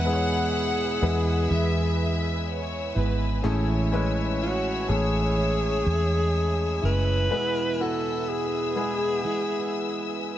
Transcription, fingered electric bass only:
0.00 0.98 E2 loud
1.02 1.47 E2 loud
1.51 2.92 E2 medium
2.96 3.41 G#1 medium
3.44 4.85 A1 loud
4.89 5.82 A1 medium
5.86 6.79 E2 medium
6.83 7.28 F#1 medium

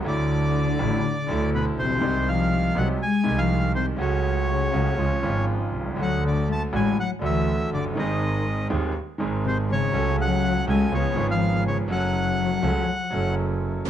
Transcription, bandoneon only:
0.07 1.50 D5 medium
1.55 1.66 B4 medium
1.79 2.29 C5 medium
2.29 2.78 F5 medium
2.78 2.88 F#5 medium
3.03 3.40 G#5 medium
3.38 3.72 F5 medium
3.75 3.86 C5 medium
4.01 5.45 C#5 medium
6.02 6.24 F#5 medium
6.27 6.49 D5 medium
6.52 6.63 A5 medium
6.75 6.98 G#5 medium
7.00 7.11 F#5 medium
7.25 7.70 E5 medium
7.74 7.85 D5 medium
7.99 8.68 D#5 medium
9.47 9.58 C5 medium
9.72 10.16 C#5 medium
10.21 10.65 F#5 medium
10.70 10.94 G#5 medium
10.94 11.27 C#5 medium
11.31 11.64 F5 medium
11.68 11.78 C#5 medium
11.92 13.35 F#5 medium

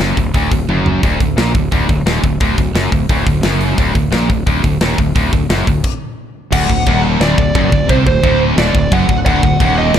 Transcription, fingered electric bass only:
0.00 0.16 F#1 medium
0.17 0.33 D1 medium
0.34 0.51 D1 medium
0.52 0.68 D1 medium
0.69 1.01 F#1 medium
1.03 1.19 D1 medium
1.20 1.36 D1 medium
1.37 1.54 A#1 medium
1.55 1.71 D1 medium
1.72 1.88 D1 loud
1.89 2.05 D1 medium
2.06 2.22 D#1 medium
2.23 2.40 D1 medium
2.41 2.57 D1 medium
2.58 2.74 D1 medium
2.75 2.91 F#1 medium
2.92 3.08 D1 medium
3.09 3.25 D1 medium
3.27 3.43 D1 medium
3.44 3.76 F#1 medium
3.78 3.94 D1 medium
3.95 4.11 D1 medium
4.13 4.28 A#1 loud
4.30 4.46 D1 medium
4.47 4.63 D1 loud
4.64 4.80 D1 medium
4.81 4.97 D#1 medium
4.99 5.14 D1 medium
5.16 5.31 D1 medium
5.33 5.49 D1 medium
5.50 5.66 F#1 medium
5.67 5.83 D1 medium
6.53 6.68 D1 medium
6.70 6.86 D1 medium
6.87 7.19 D#1 loud
7.21 7.37 D1 loud
7.38 7.54 D1 medium
7.55 7.71 F#1 loud
7.72 7.88 D1 medium
7.89 8.05 C2 medium
8.07 8.22 D1 medium
8.24 8.55 D1 loud
8.57 8.73 D#1 loud
8.75 8.91 D1 medium
8.92 9.08 F#1 loud
9.09 9.25 D1 medium
9.26 9.42 D1 medium
9.43 9.59 D1 medium
9.60 9.92 D#1 loud
9.94 9.99 D1 loud

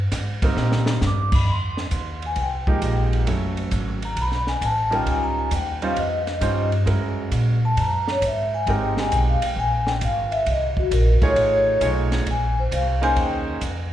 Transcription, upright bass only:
0.00 0.10 G2 medium
0.11 0.55 G#2 medium
0.56 1.00 A#2 medium
1.02 1.45 G2 medium
1.46 1.90 F2 medium
1.91 2.35 D#2 medium
2.36 2.80 C2 medium
2.81 3.25 A#1 medium
3.27 3.70 F#1 medium
3.72 4.15 G#1 medium
4.16 4.60 B1 medium
4.61 5.05 A1 medium
5.06 5.50 C#2 medium
5.51 5.95 D#2 medium
5.96 6.40 F2 medium
6.41 6.85 G2 medium
6.86 7.30 F#2 medium
7.31 7.75 A#2 medium
7.77 8.21 F#2 medium
8.21 8.65 G#2 medium
8.66 9.10 G#1 medium
9.12 9.40 B1 medium
9.42 muted upright bass stroke soft
9.56 10.00 A#1 medium
10.01 10.45 G#1 medium
10.46 10.90 C2 medium
10.91 11.20 A#1 loud
11.36 11.80 A1 medium
11.81 12.25 B1 loud
12.26 12.70 A#1 medium
12.71 13.15 C2 loud
13.16 13.60 D#2 medium
13.61 13.92 F2 medium

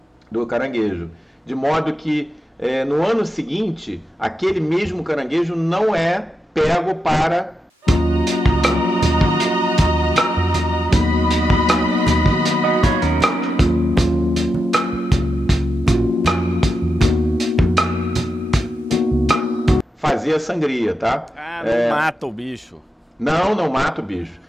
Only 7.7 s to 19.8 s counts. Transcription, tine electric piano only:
7.87 8.49 F#3 medium
7.87 8.50 A#3 medium
7.87 8.50 C#4 medium
7.87 8.51 F4 medium
8.63 8.70 F3 medium
8.63 9.87 A#3 medium
8.63 9.88 C#4 medium
8.63 9.88 F4 medium
8.69 9.90 F#3 medium
10.92 11.54 F#3 medium
10.92 11.54 A#3 medium
10.92 11.55 B3 medium
10.92 11.55 D#4 medium
11.68 12.92 F#3 medium
11.68 12.92 A#3 medium
11.68 12.93 B3 medium
11.68 12.93 D#4 medium
13.58 13.89 F#3 medium
13.58 13.90 A#3 medium
13.58 13.90 C#4 medium
13.58 13.90 F4 medium
13.96 15.20 F#3 medium
13.96 15.21 A#3 medium
13.96 15.21 C#4 medium
13.96 15.21 F4 medium
15.85 15.93 F3 medium
15.85 16.80 A#3 medium
15.85 16.80 C#4 medium
15.85 16.81 F4 medium
15.92 16.83 F#4 medium
17.00 18.25 A#3 medium
17.00 18.25 B3 medium
17.00 18.26 D#4 medium
17.00 18.26 F#4 medium
18.90 19.68 A#3 medium
18.90 19.67 B3 medium
18.90 19.67 D#4 medium
18.90 19.68 F#4 medium
19.67 19.81 G#3 medium
19.67 19.81 B3 medium
19.67 19.81 D#4 medium
19.67 19.81 F#4 medium

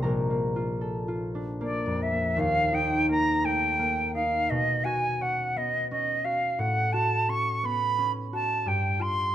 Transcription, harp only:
0.00 2.40 A#1 soft
0.00 1.41 F3 soft
0.00 0.29 A#3 soft
0.00 1.33 D4 soft
0.00 0.55 F4 soft
0.00 1.82 D5 medium
0.00 2.40 F5 medium
0.00 3.92 A#5 medium
0.00 1.81 D6 medium
0.00 2.39 F6 medium
0.04 3.94 A#4 medium
0.30 1.60 A#3 soft
0.56 1.07 F4 soft
0.81 2.39 A4 soft
1.08 2.39 F4 soft
1.35 2.40 D4 soft
1.61 2.11 A#3 soft
1.86 2.40 F2 soft
2.12 3.08 A#3 soft
2.37 4.52 D#2 medium
2.73 4.13 D#4 medium
3.09 3.78 A#3 medium
3.44 4.04 A3 soft
3.79 4.52 A#3 soft
4.15 6.62 D#4 soft
4.50 6.62 B2 medium
4.85 6.24 F#4 soft
5.21 5.90 C#4 soft
5.56 6.15 B3 soft
5.91 7.27 C#4 soft
6.25 6.92 F#4 soft
6.59 8.68 A2 medium
6.94 8.32 F#4 medium
7.28 7.97 C#4 soft
7.63 8.22 B3 soft
7.98 8.68 C#4 soft
8.33 8.69 F#4 soft
8.66 9.34 G2 soft
8.99 9.34 F4 medium

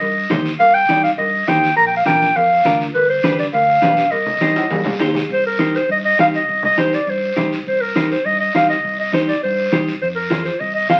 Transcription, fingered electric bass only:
0.02 0.25 G2 medium
0.31 0.55 D#2 medium
0.60 0.83 C2 medium
0.89 1.13 C2 medium
1.19 1.42 G2 medium
1.48 1.72 D#2 medium
1.78 2.01 A#1 loud
2.07 2.30 A#1 medium
2.36 2.60 F2 medium
2.66 2.89 D2 medium
2.96 3.19 G1 loud
3.25 3.48 G1 medium
3.53 3.77 D2 medium
3.84 4.07 B1 medium
4.12 4.36 C2 loud
4.42 4.66 C2 medium
4.71 4.95 G2 medium
5.00 5.24 D#2 medium
5.30 5.77 C2 loud
5.89 6.13 G2 medium
6.19 6.42 C2 medium
6.48 6.96 C2 loud
7.07 7.31 G2 medium
7.37 7.60 C2 medium
7.67 8.14 C2 medium
8.25 8.49 G2 medium
8.54 8.78 C2 medium
8.84 9.31 C2 loud
9.44 9.67 G2 loud
9.73 9.96 C2 medium
10.03 10.50 F2 loud
10.61 10.84 C2 medium
10.90 10.99 F2 medium

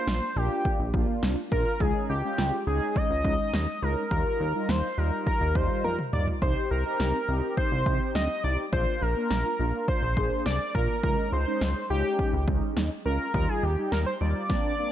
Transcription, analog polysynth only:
0.00 0.25 A#3 medium
0.00 0.25 D4 medium
0.00 0.25 F4 medium
0.36 0.79 A#3 medium
0.36 0.79 D4 medium
0.36 0.79 F4 medium
0.94 1.36 A#3 medium
0.94 1.36 D4 medium
0.94 1.36 F4 medium
1.52 1.73 A#3 medium
1.52 1.73 D4 medium
1.52 1.73 F4 medium
1.81 2.12 G#3 medium
1.81 2.12 C#4 medium
1.81 2.12 D#4 medium
2.24 2.56 G#3 medium
2.24 2.56 C#4 medium
2.24 2.56 F4 medium
2.67 3.10 G#3 medium
2.67 3.10 C#4 medium
2.67 3.10 D#4 medium
3.25 3.67 G#3 medium
3.25 3.67 C#4 medium
3.25 3.67 D#4 medium
3.82 4.04 G#3 medium
3.82 4.04 C#4 medium
3.82 4.04 D#4 medium
4.11 4.43 G3 medium
4.11 4.43 D#4 medium
4.11 4.43 F4 medium
4.54 4.86 G3 medium
4.54 4.86 D#4 medium
4.54 4.86 F4 medium
4.98 5.40 G3 medium
4.98 5.40 D#4 medium
4.98 5.40 F4 medium
5.55 5.98 G3 medium
5.55 5.98 D#4 medium
5.55 5.98 F4 medium
6.13 6.34 G3 medium
6.13 6.34 D#4 medium
6.13 6.34 F4 medium
6.42 6.74 C4 medium
6.42 6.74 D#4 medium
6.42 6.74 G4 medium
6.85 7.17 C4 medium
6.85 7.17 D#4 medium
6.85 7.17 G4 medium
7.28 7.71 C4 medium
7.28 7.71 D#4 medium
7.28 7.71 G4 medium
7.86 8.29 C4 medium
7.86 8.29 D#4 medium
7.86 8.29 G4 medium
8.44 8.65 C4 medium
8.44 8.65 D#4 medium
8.44 8.65 G4 medium
8.73 9.05 A#3 medium
8.73 9.05 D4 medium
8.73 9.05 F4 medium
9.16 9.48 A#3 medium
9.16 9.48 D4 medium
9.16 9.48 F4 medium
9.59 10.02 A#3 medium
9.59 10.02 D4 medium
9.59 10.02 F4 medium
10.17 10.60 A#3 medium
10.17 10.60 D4 medium
10.17 10.60 G#4 medium
10.75 10.96 A#3 medium
10.75 10.96 D4 medium
10.75 10.96 F4 medium
11.04 11.35 G#3 medium
11.04 11.35 C#4 medium
11.04 11.35 D#4 medium
11.47 11.79 G#3 medium
11.47 11.79 C#4 medium
11.47 11.79 D#4 medium
11.90 12.33 G#3 medium
11.90 12.33 C#4 medium
11.90 12.33 D#4 medium
12.48 12.90 G#3 medium
12.48 12.90 C#4 medium
12.48 12.90 D#4 medium
13.05 13.27 G#3 medium
13.05 13.27 C#4 medium
13.05 13.27 F4 medium
13.34 13.66 G3 medium
13.34 13.66 D#4 medium
13.34 13.66 F4 medium
13.78 14.09 G3 medium
13.78 14.09 D#4 medium
13.78 14.09 G4 medium
14.21 14.50 G3 medium
14.21 14.50 D#4 medium
14.21 14.50 F4 medium
14.50 14.73 A#3 medium
14.50 14.73 C4 medium
14.50 14.73 D4 medium
14.79 14.92 A#3 medium
14.79 14.92 C4 medium
14.79 14.92 D4 medium

